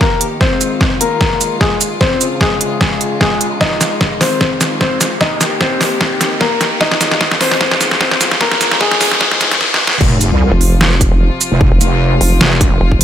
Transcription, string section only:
Already playing: D#3 A#3 G4
0.41 G#3 F4
2.01 C#3 G#3
3.61 D#3
5.21 D#3 A#3 G4
6.81 G#3 F4
8.41 C#3
9.21 D#3 F3
10.01 C3 F3 F4

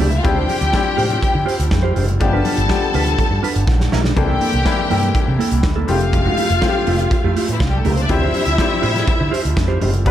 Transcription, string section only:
0.08 E4 E5
0.17 F4 F5
0.25 G4 G5
2.21 A4 A5
4.17 G4 G5
5.89 F4 F5
7.52 E3 E4
7.60 F3 F4
7.69 G3 G4
7.78 A3 A4
7.85 A#3 A#4
7.93 C4 C5
8.01 D4 D5
8.10 E4 E5
10.07 D4 D5

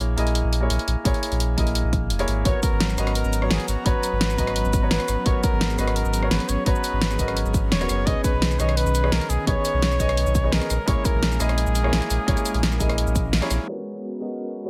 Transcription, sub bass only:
Already playing: A#1
0.17 A#1
0.44 A#1
0.70 A#1
0.87 A#1
1.05 A#1
1.31 A#1
1.58 A#1
1.84 A#1
2.10 E1
2.28 G#1
2.46 G#1
2.72 G#1
2.98 G#1
3.24 G#1
3.51 G#1
3.68 G#1
3.86 G#1
4.12 G#1
4.38 G#1
4.65 G#1
4.91 G#1
5.08 G#1
5.26 G#1
5.52 G#1
5.78 G#1
6.05 G#1
6.31 G#1
6.49 G#1
6.66 G#1
6.93 G#1
7.19 G#1
7.45 G#1
7.72 D#1
7.89 F#1
8.07 B1
8.33 B1
8.59 B1
8.86 B1
9.12 B1
9.29 B1
9.47 B1
9.74 B1
10.00 B1
10.27 B1
10.52 B1
10.70 A#1
10.88 A#1
11.14 A#1
11.40 A#1
11.67 A#1
11.93 A#1
12.10 A#1
12.28 A#1
12.54 A#1
12.80 A#1
13.07 A#1
13.33 A#1
13.50 A#1

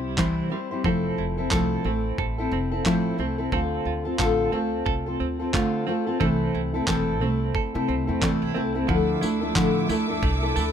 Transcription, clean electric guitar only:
Already playing: G3 C4 E4
0.18 C4
0.52 G3
0.85 C4 A4
1.18 E4
1.52 A4
1.85 C4
2.19 A4
2.53 C4
2.86 E4
3.20 C4
3.53 C4 A4
3.86 F4
4.19 A4
4.52 C4
4.86 A4
5.20 C4
5.54 F4
5.87 C4
6.20 C4 A4
6.55 E4
6.88 A4
7.21 C4
7.55 A4
7.88 C4
8.21 D4
8.42 E4
8.54 C4
8.88 F3
9.21 E4
9.55 A3
9.89 E4
10.23 A3
10.56 A4

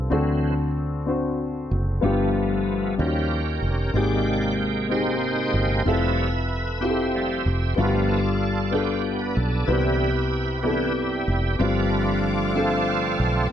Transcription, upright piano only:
Already playing: G2 C4 D4 F4 G4 A4
0.10 D3 C4 D4 F#4 A4
1.06 C4 D4 F#4 C5
2.01 G2 B3 D4 F4 G4
2.98 D#3 C#4 D#4 F4 F#4
3.08 G4
3.94 G#2 C4 D#4 G4 G#4
4.89 C4 D#4 G4 G#4
5.85 C4 E4 F4 A4
6.81 C4 E4 F4 G4
6.90 A4
7.76 G2 B3 D4 F4 F#4
7.86 G4
8.71 B3 D4 F4 A4
9.68 C3 B3 C4 E4 G4
10.63 B3 C4 E4 A4
11.59 G2 C4 D4 F4 G4
12.54 C4 D4 F4 A4

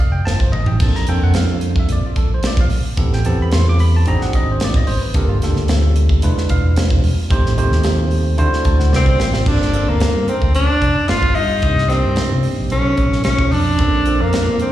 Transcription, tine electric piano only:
0.00 F5
0.12 G5
0.25 A5
0.39 C5
0.52 D#5
0.68 G5
0.81 A#3 C4 D4 F4 A4 A5
0.96 A#5
1.08 A#3 C4 D4 F4 A4 G5
1.23 F#5
1.36 F5
1.80 E5
1.92 D5
2.06 F4
2.17 A4
2.34 C5
2.47 D5
2.61 F5
2.97 B3 C4 E4 G4 A4
3.14 G5
3.25 B3 C4 E4 G4 A4 A5
3.42 B5
3.53 C6
3.69 D6
3.80 B5
3.96 A5
4.06 C4 D4 D#4 F#4 G#4 A#5
4.22 F#5
4.35 D#5
4.52 C5
4.64 D5
4.76 D#5
4.87 C5
5.01 B4
5.14 A#3 D4 F4 G4 A4 A#4
5.29 F4
5.43 A#3 D4 F4 G4 A4
5.70 E5
6.23 G#3 D4 E4 F4 B4
6.50 F5
7.30 A3 C4 D#4 G4 C5
7.57 A3 C4 D#4 G4 C5
8.38 A3 D4 E4 F#4 C5
8.65 A5
8.80 F#5
8.93 D5
9.47 A#3 C4 D4 F4 A4
9.73 A#3 C4 D4 F4 A4
11.63 A#3 C4 D4 D#4 G4
11.89 A#3 C4 D4 D#4 G4
12.71 F#3 B3 C#4 D#4 A4
13.80 F3 A#3 C4 D4 A4
14.06 F3 A#3 C4 D4 A4

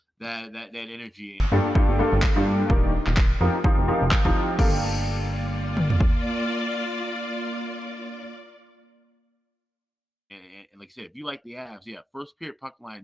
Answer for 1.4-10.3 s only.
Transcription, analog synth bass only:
1.52 G2
1.89 G1
2.12 G1
2.36 G2
2.70 D#1
3.07 D#1
3.41 F2
3.78 F1
4.01 F1
4.25 D#1
4.59 G1

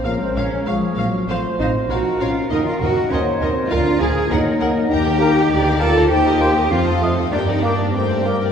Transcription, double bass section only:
0.04 A#1
0.36 A#1
0.67 A#1
0.97 A#1
1.28 A1
1.59 A1
1.89 A#1
2.20 A#1
2.51 D#2
2.80 D#2
3.11 D#2
3.41 D#2
3.72 D2
4.01 D2
4.31 D#2
4.61 D#2
4.91 D#2
5.51 D2
6.10 D#2
6.71 F2
7.33 G2

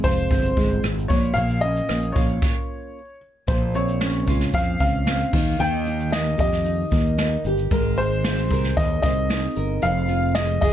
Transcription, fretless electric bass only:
0.04 F1
0.31 G1
0.57 G1
0.84 G#1
1.10 A#1
1.37 A#1
1.90 A#1
2.16 A#1
3.48 A#1
4.28 C#2
4.54 F2
4.80 C#2
5.33 D#2
5.60 D#2
6.39 F2
6.92 D#2
7.45 G1
7.71 G#1
8.50 C2
8.77 D#2
9.04 C2
9.57 G1
9.83 F1
10.62 F1

